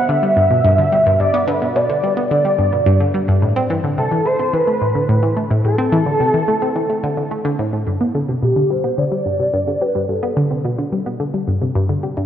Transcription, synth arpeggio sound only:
0.09 D3
0.23 G3
0.37 G2
0.50 B2
0.64 G2
0.78 D3
0.92 G3
1.06 G2
1.20 G2
1.34 B3
1.48 D3
1.62 B2
1.76 B2
1.89 D3
2.03 G3
2.17 B3
2.31 D3
2.45 G3
2.59 G2
2.73 B2
2.87 G2
3.00 D3
3.14 G3
3.28 G2
3.42 A2
3.56 C4
3.70 E3
3.84 D3
3.98 C3
4.12 E3
4.26 A3
4.39 C4
4.53 E3
4.67 A3
4.81 A2
4.95 D3
5.09 A2
5.23 E3
5.37 A3
5.50 A2
5.64 A2
5.78 C4
5.92 E3
6.06 D3
6.20 C3
6.34 E3
6.48 A3
6.62 C4
6.76 E3
6.90 A3
7.03 D3
7.17 D3
7.31 A3
7.45 D3
7.59 A2
7.73 A2
7.87 G2
8.01 B3
8.15 D3
8.29 C3
8.42 B2
8.56 D3
8.70 G3
8.84 B3
8.98 D3
9.12 G3
9.26 G2
9.40 C3
9.53 G2
9.67 D3
9.81 G3
9.95 G2
10.09 G2
10.23 B3
10.37 D3
10.51 C3
10.65 B2
10.79 D3
10.92 G3
11.06 B3
11.20 D3
11.34 G3
11.48 G2
11.62 C3
11.76 G2
11.90 D3
12.03 G3
12.17 G2

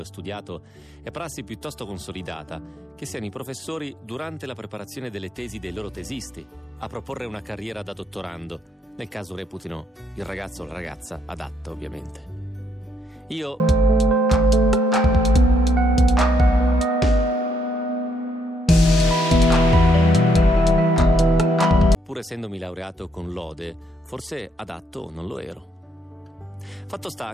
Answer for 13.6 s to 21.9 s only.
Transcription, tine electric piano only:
Already playing: A3 C5 G5
13.89 A3
14.11 C5
14.53 A3
14.94 G5
15.36 B3
15.77 F#5
15.97 B3
16.19 D#5
16.40 F#5
16.60 B3
16.81 D#5
18.69 E3
19.11 B5
19.31 E3
19.52 E5
19.73 B5
19.94 E3
20.15 E5
20.56 E3
20.78 E5
21.19 E3
21.60 B5

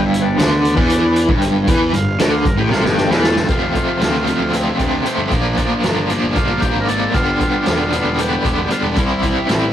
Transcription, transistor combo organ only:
0.06 E4
0.22 B3 D4
1.90 E5
1.95 F5
2.20 D5
2.33 F5
2.47 A#4
2.59 G4
2.73 F4
2.85 G4
2.96 D4 G4
3.11 A#3
3.23 F3 A3 A4
3.49 F4
4.01 F4
4.51 E4
4.78 D4
4.99 D4
5.06 C4
5.30 D4
6.35 F4
6.60 G4
6.81 A#4
6.87 A4
7.14 F4
7.40 F4
7.67 F4
8.19 G4
8.45 E4
8.65 G4
8.71 F4
8.98 E4

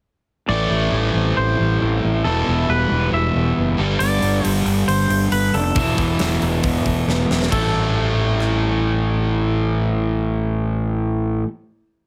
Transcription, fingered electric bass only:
0.48 A1
0.70 A1
0.92 A1
1.14 A1
1.37 A1
1.60 A1
1.82 A1
2.04 A1
2.25 E1
2.48 E1
2.68 E1
2.91 E1
3.12 E1
3.35 E1
3.57 F#1
3.79 G1
4.00 G1
4.22 G1
4.45 G1
4.65 G1
4.88 G1
5.09 G1
5.32 G1
5.54 F1
5.76 E1
5.98 E1
6.20 E1
6.42 E1
6.64 E1
6.86 E1
7.08 E1
7.30 E1
7.52 A1

